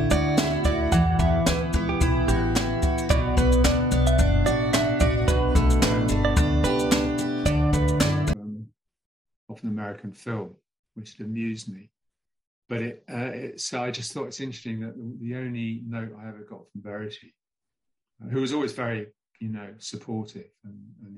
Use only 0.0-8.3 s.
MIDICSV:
0, 0, Header, 1, 5, 480
1, 0, Start_track
1, 0, Key_signature, 2, "minor"
1, 0, Tempo, 544465
1, 814, Time_signature, 4, 2, 24, 8
1, 7346, End_track
2, 0, Start_track
2, 0, Title_t, "Clean electric guitar"
2, 0, Program_c, 0, 27
2, 99, Note_on_c, 0, 74, 78
2, 325, Note_off_c, 0, 74, 0
2, 339, Note_on_c, 0, 76, 77
2, 462, Note_off_c, 0, 76, 0
2, 576, Note_on_c, 0, 74, 72
2, 700, Note_off_c, 0, 74, 0
2, 814, Note_on_c, 0, 78, 106
2, 1041, Note_off_c, 0, 78, 0
2, 1052, Note_on_c, 0, 76, 76
2, 1281, Note_off_c, 0, 76, 0
2, 1294, Note_on_c, 0, 71, 76
2, 1419, Note_off_c, 0, 71, 0
2, 1667, Note_on_c, 0, 67, 77
2, 1769, Note_off_c, 0, 67, 0
2, 2012, Note_on_c, 0, 67, 70
2, 2362, Note_off_c, 0, 67, 0
2, 2736, Note_on_c, 0, 74, 86
2, 2962, Note_off_c, 0, 74, 0
2, 2977, Note_on_c, 0, 71, 71
2, 3203, Note_off_c, 0, 71, 0
2, 3214, Note_on_c, 0, 74, 75
2, 3339, Note_off_c, 0, 74, 0
2, 3588, Note_on_c, 0, 76, 69
2, 3689, Note_off_c, 0, 76, 0
2, 3933, Note_on_c, 0, 74, 72
2, 4161, Note_off_c, 0, 74, 0
2, 4172, Note_on_c, 0, 76, 84
2, 4298, Note_off_c, 0, 76, 0
2, 4415, Note_on_c, 0, 74, 67
2, 4540, Note_off_c, 0, 74, 0
2, 4653, Note_on_c, 0, 71, 101
2, 4882, Note_off_c, 0, 71, 0
2, 4895, Note_on_c, 0, 69, 70
2, 5123, Note_off_c, 0, 69, 0
2, 5135, Note_on_c, 0, 71, 68
2, 5260, Note_off_c, 0, 71, 0
2, 5507, Note_on_c, 0, 74, 76
2, 5609, Note_off_c, 0, 74, 0
2, 5854, Note_on_c, 0, 71, 75
2, 6204, Note_off_c, 0, 71, 0
2, 6576, Note_on_c, 0, 74, 96
2, 6804, Note_off_c, 0, 74, 0
2, 6817, Note_on_c, 0, 71, 75
2, 7044, Note_off_c, 0, 71, 0
2, 7056, Note_on_c, 0, 74, 77
2, 7181, Note_off_c, 0, 74, 0
2, 7346, End_track
3, 0, Start_track
3, 0, Title_t, "Steel-string acoustic guitar"
3, 0, Program_c, 1, 25
3, 0, Note_on_c, 1, 50, 90
3, 0, Note_on_c, 1, 57, 62
3, 0, Note_on_c, 1, 64, 63
3, 97, Note_on_c, 1, 66, 68
3, 326, Note_off_c, 1, 64, 0
3, 330, Note_on_c, 1, 64, 65
3, 573, Note_off_c, 1, 66, 0
3, 576, Note_on_c, 1, 66, 69
3, 810, Note_off_c, 1, 50, 0
3, 813, Note_on_c, 1, 52, 90
3, 866, Note_off_c, 1, 57, 0
3, 1053, Note_on_c, 1, 59, 59
3, 1291, Note_off_c, 1, 64, 0
3, 1294, Note_on_c, 1, 64, 58
3, 1321, Note_off_c, 1, 66, 0
3, 1527, Note_off_c, 1, 59, 0
3, 1531, Note_on_c, 1, 59, 58
3, 1761, Note_off_c, 1, 64, 0
3, 1772, Note_on_c, 1, 64, 60
3, 2013, Note_on_c, 1, 66, 65
3, 2241, Note_off_c, 1, 64, 0
3, 2252, Note_on_c, 1, 64, 63
3, 2485, Note_off_c, 1, 66, 0
3, 2489, Note_on_c, 1, 66, 56
3, 2722, Note_off_c, 1, 52, 0
3, 2725, Note_on_c, 1, 47, 90
3, 2785, Note_off_c, 1, 64, 0
3, 2965, Note_off_c, 1, 59, 0
3, 2969, Note_on_c, 1, 59, 59
3, 3208, Note_on_c, 1, 62, 60
3, 3446, Note_off_c, 1, 59, 0
3, 3450, Note_on_c, 1, 59, 56
3, 3685, Note_off_c, 1, 62, 0
3, 3689, Note_on_c, 1, 62, 60
3, 3927, Note_off_c, 1, 66, 0
3, 3930, Note_on_c, 1, 66, 65
3, 4169, Note_off_c, 1, 62, 0
3, 4173, Note_on_c, 1, 62, 67
3, 4399, Note_off_c, 1, 66, 0
3, 4410, Note_on_c, 1, 66, 64
3, 4643, Note_off_c, 1, 47, 0
3, 4654, Note_on_c, 1, 47, 88
3, 4705, Note_off_c, 1, 66, 0
3, 4897, Note_off_c, 1, 59, 0
3, 4901, Note_on_c, 1, 57, 60
3, 5135, Note_off_c, 1, 62, 0
3, 5139, Note_on_c, 1, 62, 64
3, 5372, Note_off_c, 1, 57, 0
3, 5375, Note_on_c, 1, 57, 62
3, 5610, Note_off_c, 1, 62, 0
3, 5614, Note_on_c, 1, 62, 66
3, 5859, Note_on_c, 1, 67, 68
3, 6089, Note_off_c, 1, 62, 0
3, 6093, Note_on_c, 1, 62, 64
3, 6325, Note_off_c, 1, 67, 0
3, 6336, Note_on_c, 1, 67, 61
3, 6572, Note_off_c, 1, 47, 0
3, 6576, Note_on_c, 1, 50, 87
3, 6628, Note_off_c, 1, 67, 0
3, 6811, Note_off_c, 1, 57, 0
3, 6814, Note_on_c, 1, 57, 62
3, 7053, Note_off_c, 1, 62, 0
3, 7056, Note_on_c, 1, 64, 67
3, 7286, Note_off_c, 1, 57, 0
3, 7296, Note_on_c, 1, 57, 67
3, 7346, Note_off_c, 1, 50, 0
3, 7346, Note_off_c, 1, 57, 0
3, 7346, Note_off_c, 1, 64, 0
3, 7346, End_track
4, 0, Start_track
4, 0, Title_t, "Upright bass"
4, 0, Program_c, 2, 32
4, 96, Note_on_c, 2, 38, 102
4, 489, Note_off_c, 2, 38, 0
4, 571, Note_on_c, 2, 38, 91
4, 769, Note_off_c, 2, 38, 0
4, 811, Note_on_c, 2, 40, 103
4, 1009, Note_off_c, 2, 40, 0
4, 1052, Note_on_c, 2, 40, 104
4, 1249, Note_off_c, 2, 40, 0
4, 1296, Note_on_c, 2, 38, 95
4, 1491, Note_off_c, 2, 38, 0
4, 1532, Note_on_c, 2, 37, 83
4, 1729, Note_off_c, 2, 37, 0
4, 1775, Note_on_c, 2, 35, 93
4, 1971, Note_off_c, 2, 35, 0
4, 2010, Note_on_c, 2, 33, 87
4, 2405, Note_off_c, 2, 33, 0
4, 2734, Note_on_c, 2, 35, 98
4, 2930, Note_off_c, 2, 35, 0
4, 2974, Note_on_c, 2, 35, 95
4, 3170, Note_off_c, 2, 35, 0
4, 3213, Note_on_c, 2, 38, 95
4, 3410, Note_off_c, 2, 38, 0
4, 3453, Note_on_c, 2, 35, 86
4, 3650, Note_off_c, 2, 35, 0
4, 3692, Note_on_c, 2, 30, 91
4, 3890, Note_off_c, 2, 30, 0
4, 4415, Note_on_c, 2, 33, 95
4, 4611, Note_off_c, 2, 33, 0
4, 4655, Note_on_c, 2, 35, 95
4, 4851, Note_off_c, 2, 35, 0
4, 4894, Note_on_c, 2, 35, 91
4, 5091, Note_off_c, 2, 35, 0
4, 5133, Note_on_c, 2, 33, 98
4, 5331, Note_off_c, 2, 33, 0
4, 5371, Note_on_c, 2, 31, 84
4, 5569, Note_off_c, 2, 31, 0
4, 5613, Note_on_c, 2, 38, 106
4, 5811, Note_off_c, 2, 38, 0
4, 5850, Note_on_c, 2, 37, 91
4, 6246, Note_off_c, 2, 37, 0
4, 6574, Note_on_c, 2, 38, 102
4, 6772, Note_off_c, 2, 38, 0
4, 6815, Note_on_c, 2, 38, 94
4, 7012, Note_off_c, 2, 38, 0
4, 7056, Note_on_c, 2, 42, 88
4, 7253, Note_off_c, 2, 42, 0
4, 7295, Note_on_c, 2, 38, 94
4, 7346, Note_off_c, 2, 38, 0
4, 7346, End_track
5, 0, Start_track
5, 0, Title_t, "Drums"
5, 91, Note_on_c, 9, 82, 56
5, 179, Note_off_c, 9, 82, 0
5, 330, Note_on_c, 9, 82, 62
5, 333, Note_on_c, 9, 38, 104
5, 339, Note_on_c, 9, 39, 81
5, 419, Note_off_c, 9, 82, 0
5, 421, Note_off_c, 9, 38, 0
5, 427, Note_off_c, 9, 39, 0
5, 567, Note_on_c, 9, 82, 48
5, 571, Note_on_c, 9, 36, 76
5, 655, Note_off_c, 9, 82, 0
5, 660, Note_off_c, 9, 36, 0
5, 811, Note_on_c, 9, 82, 71
5, 812, Note_on_c, 9, 36, 114
5, 899, Note_off_c, 9, 82, 0
5, 900, Note_off_c, 9, 36, 0
5, 1050, Note_on_c, 9, 36, 90
5, 1052, Note_on_c, 9, 82, 49
5, 1138, Note_off_c, 9, 36, 0
5, 1140, Note_off_c, 9, 82, 0
5, 1290, Note_on_c, 9, 38, 115
5, 1294, Note_on_c, 9, 82, 84
5, 1295, Note_on_c, 9, 39, 80
5, 1378, Note_off_c, 9, 38, 0
5, 1382, Note_off_c, 9, 82, 0
5, 1383, Note_off_c, 9, 39, 0
5, 1526, Note_on_c, 9, 82, 54
5, 1534, Note_on_c, 9, 36, 87
5, 1614, Note_off_c, 9, 82, 0
5, 1622, Note_off_c, 9, 36, 0
5, 1772, Note_on_c, 9, 82, 65
5, 1773, Note_on_c, 9, 36, 83
5, 1860, Note_off_c, 9, 82, 0
5, 1861, Note_off_c, 9, 36, 0
5, 2015, Note_on_c, 9, 82, 51
5, 2104, Note_off_c, 9, 82, 0
5, 2255, Note_on_c, 9, 39, 75
5, 2255, Note_on_c, 9, 82, 70
5, 2258, Note_on_c, 9, 38, 105
5, 2343, Note_off_c, 9, 39, 0
5, 2344, Note_off_c, 9, 82, 0
5, 2346, Note_off_c, 9, 38, 0
5, 2490, Note_on_c, 9, 82, 52
5, 2494, Note_on_c, 9, 36, 78
5, 2579, Note_off_c, 9, 82, 0
5, 2582, Note_off_c, 9, 36, 0
5, 2628, Note_on_c, 9, 82, 46
5, 2716, Note_off_c, 9, 82, 0
5, 2735, Note_on_c, 9, 36, 104
5, 2737, Note_on_c, 9, 82, 74
5, 2823, Note_off_c, 9, 36, 0
5, 2826, Note_off_c, 9, 82, 0
5, 2972, Note_on_c, 9, 36, 84
5, 2977, Note_on_c, 9, 82, 57
5, 3061, Note_off_c, 9, 36, 0
5, 3065, Note_off_c, 9, 82, 0
5, 3105, Note_on_c, 9, 82, 51
5, 3194, Note_off_c, 9, 82, 0
5, 3212, Note_on_c, 9, 38, 109
5, 3215, Note_on_c, 9, 39, 80
5, 3215, Note_on_c, 9, 82, 81
5, 3300, Note_off_c, 9, 38, 0
5, 3303, Note_off_c, 9, 39, 0
5, 3304, Note_off_c, 9, 82, 0
5, 3450, Note_on_c, 9, 82, 61
5, 3538, Note_off_c, 9, 82, 0
5, 3585, Note_on_c, 9, 82, 58
5, 3673, Note_off_c, 9, 82, 0
5, 3692, Note_on_c, 9, 82, 69
5, 3694, Note_on_c, 9, 36, 77
5, 3780, Note_off_c, 9, 82, 0
5, 3782, Note_off_c, 9, 36, 0
5, 3935, Note_on_c, 9, 82, 54
5, 4023, Note_off_c, 9, 82, 0
5, 4175, Note_on_c, 9, 82, 66
5, 4177, Note_on_c, 9, 39, 80
5, 4178, Note_on_c, 9, 38, 109
5, 4264, Note_off_c, 9, 82, 0
5, 4265, Note_off_c, 9, 39, 0
5, 4266, Note_off_c, 9, 38, 0
5, 4408, Note_on_c, 9, 82, 52
5, 4414, Note_on_c, 9, 36, 80
5, 4496, Note_off_c, 9, 82, 0
5, 4502, Note_off_c, 9, 36, 0
5, 4655, Note_on_c, 9, 36, 115
5, 4657, Note_on_c, 9, 82, 72
5, 4744, Note_off_c, 9, 36, 0
5, 4745, Note_off_c, 9, 82, 0
5, 4894, Note_on_c, 9, 36, 90
5, 4898, Note_on_c, 9, 82, 53
5, 4982, Note_off_c, 9, 36, 0
5, 4987, Note_off_c, 9, 82, 0
5, 5026, Note_on_c, 9, 82, 49
5, 5115, Note_off_c, 9, 82, 0
5, 5131, Note_on_c, 9, 38, 122
5, 5135, Note_on_c, 9, 82, 76
5, 5137, Note_on_c, 9, 39, 81
5, 5219, Note_off_c, 9, 38, 0
5, 5223, Note_off_c, 9, 82, 0
5, 5225, Note_off_c, 9, 39, 0
5, 5364, Note_on_c, 9, 82, 58
5, 5452, Note_off_c, 9, 82, 0
5, 5612, Note_on_c, 9, 82, 66
5, 5614, Note_on_c, 9, 36, 90
5, 5700, Note_off_c, 9, 82, 0
5, 5702, Note_off_c, 9, 36, 0
5, 5857, Note_on_c, 9, 82, 52
5, 5945, Note_off_c, 9, 82, 0
5, 5988, Note_on_c, 9, 82, 45
5, 6077, Note_off_c, 9, 82, 0
5, 6096, Note_on_c, 9, 82, 68
5, 6097, Note_on_c, 9, 39, 84
5, 6099, Note_on_c, 9, 38, 115
5, 6185, Note_off_c, 9, 39, 0
5, 6185, Note_off_c, 9, 82, 0
5, 6187, Note_off_c, 9, 38, 0
5, 6332, Note_on_c, 9, 82, 50
5, 6420, Note_off_c, 9, 82, 0
5, 6575, Note_on_c, 9, 36, 120
5, 6576, Note_on_c, 9, 82, 78
5, 6663, Note_off_c, 9, 36, 0
5, 6664, Note_off_c, 9, 82, 0
5, 6814, Note_on_c, 9, 36, 87
5, 6819, Note_on_c, 9, 82, 55
5, 6902, Note_off_c, 9, 36, 0
5, 6907, Note_off_c, 9, 82, 0
5, 6948, Note_on_c, 9, 82, 49
5, 7036, Note_off_c, 9, 82, 0
5, 7056, Note_on_c, 9, 38, 110
5, 7057, Note_on_c, 9, 39, 86
5, 7059, Note_on_c, 9, 82, 81
5, 7144, Note_off_c, 9, 38, 0
5, 7145, Note_off_c, 9, 39, 0
5, 7147, Note_off_c, 9, 82, 0
5, 7293, Note_on_c, 9, 82, 59
5, 7346, Note_off_c, 9, 82, 0
5, 7346, End_track
0, 0, End_of_file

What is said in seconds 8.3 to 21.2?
um, off an American film, which had amused me. But it, uh, it, so I just thought it's interesting that the, only note I ever got from Verity, who was always very, you know, supportive and, and